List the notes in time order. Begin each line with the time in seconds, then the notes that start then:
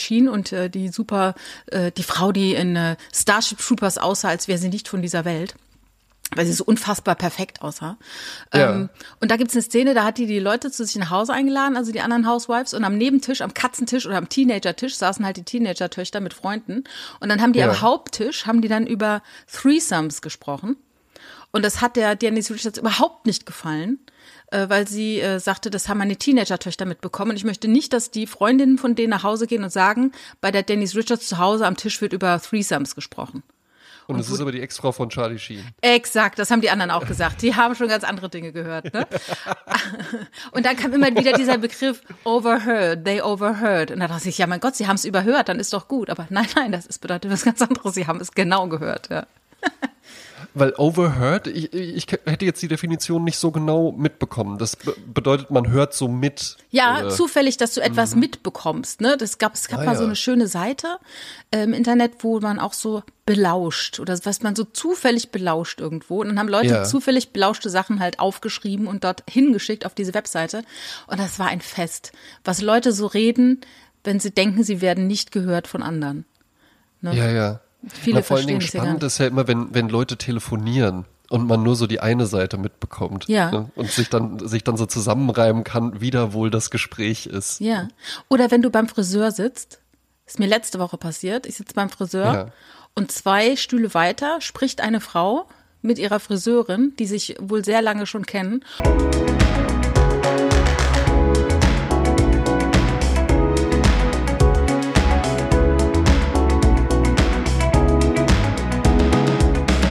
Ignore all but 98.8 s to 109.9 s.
Already playing: C#3
98.84 C#2 E3 G#3 B3 C#4 D#4 E4 G#4 B4 D#5, kick, closed hi-hat
98.99 closed hi-hat
99.13 muted clean electric guitar stroke, closed hi-hat
99.27 C#2 B3, closed hi-hat
99.40 G#1, kick, snare, clap, closed hi-hat
99.55 C#4, closed hi-hat
99.68 B1, muted clean electric guitar stroke, closed hi-hat
99.83 B3, closed hi-hat
99.96 C#2 C#4 F#4 G#4 B4, kick, clap, closed hi-hat
100.10 C#2, closed hi-hat
100.23 C#3 C#4 F#4 G#4 C#5, clap, closed hi-hat
100.38 closed hi-hat
100.52 C#2, kick, clap, closed hi-hat
100.66 B3, clap, closed hi-hat
100.79 C2, muted clean electric guitar stroke, clap, open hi-hat
100.94 C#4, clap, closed hi-hat
101.07 C#2 E3 A3 B3 C#4 E4 G#4 B4, kick, closed hi-hat
101.35 A3, closed hi-hat
101.49 E2, muted clean electric guitar stroke, closed hi-hat
101.62 C#2 C#4, kick, snare, clap, closed hi-hat
101.77 muted clean electric guitar stroke, closed hi-hat
101.90 C#2 C#4 E4 F#4 A4 B4, closed hi-hat
102.05 B3, closed hi-hat
102.18 B1 A3, kick, closed hi-hat
102.33 muted clean electric guitar stroke, closed hi-hat
102.46 B1 C#4 E4 F#4 B4, closed hi-hat
102.60 B3, closed hi-hat
102.74 B1, kick, snare, clap, closed hi-hat
102.89 B3, closed hi-hat
103.01 C2, muted clean electric guitar stroke, open hi-hat
103.16 E4, closed hi-hat
103.29 C#2 G#3 B3 C#4 D#4 E4 G#4 B4 D#5, kick, closed hi-hat
103.57 muted clean electric guitar stroke, closed hi-hat
103.72 C#2 B3, closed hi-hat
103.85 G#1, kick, snare, clap, closed hi-hat
104.00 B3, closed hi-hat
104.13 B1, muted clean electric guitar stroke, closed hi-hat
104.28 C#4, closed hi-hat
104.40 C#2 C#4 F#4 G#4 B4, kick, closed hi-hat
104.55 C#2, closed hi-hat
104.68 C#3 B3, closed hi-hat
104.82 closed hi-hat
104.96 C#2 B4 G#5, kick, snare, clap, closed hi-hat
105.11 C#4 F#5, closed hi-hat
105.24 C2 G#4 E5, muted clean electric guitar stroke, open hi-hat
105.38 B3 E4 C#5, closed hi-hat
105.51 C#2 E3 A3 B3 C#4 E4 G#4 B4, kick, closed hi-hat
105.79 A3, closed hi-hat
105.94 E2, muted clean electric guitar stroke, closed hi-hat
106.07 C#2 C#4, kick, snare, clap, closed hi-hat
106.21 muted clean electric guitar stroke, closed hi-hat
106.34 C#2 C#4 E4 F#4 A4, closed hi-hat
106.49 B3, closed hi-hat
106.62 B1 A3, kick, closed hi-hat
106.77 muted clean electric guitar stroke, closed hi-hat
106.90 B1 C#4 E4 F#4 B4, closed hi-hat
107.05 B3, closed hi-hat
107.18 B1, kick, snare, clap, closed hi-hat
107.33 B3, closed hi-hat
107.46 C2, muted clean electric guitar stroke, open hi-hat
107.60 E4, closed hi-hat
107.73 C#2 G#3 B3 C#4 D#4 E4 G#4 D#5, kick, closed hi-hat
107.88 closed hi-hat
108.01 muted clean electric guitar stroke, closed hi-hat
108.16 C#2 E4, closed hi-hat
108.29 G#1, kick, snare, clap, closed hi-hat
108.44 C#4, closed hi-hat
108.57 B1, muted clean electric guitar stroke, closed hi-hat
108.72 B3, closed hi-hat
108.84 C#2 C#3 B3 D#4 E4 G#4, kick, snare, closed hi-hat
108.99 C#2, snare, closed hi-hat
109.12 C#3 G#3 B3 D#4 E4 G#4, snare, closed hi-hat
109.27 snare, closed hi-hat
109.40 C#2, kick, closed hi-hat
109.55 B3, closed hi-hat
109.68 C2, muted clean electric guitar stroke, snare, open hi-hat
109.82 C#4, snare, closed hi-hat